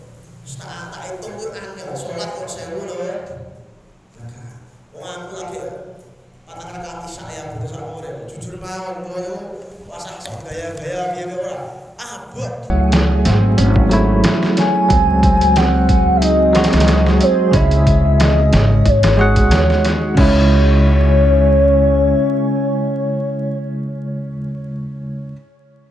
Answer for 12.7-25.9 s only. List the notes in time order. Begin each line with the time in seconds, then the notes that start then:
Already playing: C#2 F#3 A3 E4 F#4 G#4 C#5 F#5
12.92 snare, closed hi-hat
13.25 G#1 C4, snare, closed hi-hat
13.58 G#1 C#4, closed hi-hat
13.76 kick
13.89 F#3 A3 E4, closed hi-hat
14.24 E4, snare, closed hi-hat
14.43 snare
14.57 C#5 G#5, snare, closed hi-hat
14.89 C#2 F#3 G#3 C4 G#4, kick, closed hi-hat
14.93 C4
15.23 C4, kick, closed hi-hat
15.41 closed hi-hat
15.56 C4 F#5, snare, closed hi-hat
15.89 kick, closed hi-hat
16.16 E5
16.22 D#4 D#5, closed hi-hat
16.53 F#3 G#3 F#4 C5, snare, closed hi-hat
16.64 snare, closed hi-hat
16.73 C#2, snare, closed hi-hat
16.80 snare, closed hi-hat
16.88 snare, closed hi-hat
17.06 snare
17.21 C4 C5, closed hi-hat
17.51 C#2 C#3 G#3 C#4, kick, closed hi-hat
17.56 E4 E5
17.71 closed hi-hat
17.87 kick, closed hi-hat
18.19 E4 D#5, snare, closed hi-hat
18.53 G#1 C#5, snare, closed hi-hat
18.85 G#1 G#3 D#4 F#4 C#5, kick, closed hi-hat
19.03 snare, closed hi-hat
19.17 G#3 F#4 G#4 F#5
19.36 kick, closed hi-hat
19.51 D#2 C#5, snare, closed hi-hat
19.70 snare
19.84 snare, closed hi-hat
20.15 C#2 C#3 G#3 C#4 C#5 E5 G#5, kick, crash
20.19 E4 C#5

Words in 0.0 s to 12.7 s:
tak tak hitung ku angel salat kok sewu lho. Rakaat wong aku lagi patang rakaat isya ya butuh sak urip jujur mawon koyo pasang sok gaya-gaya piye ora abot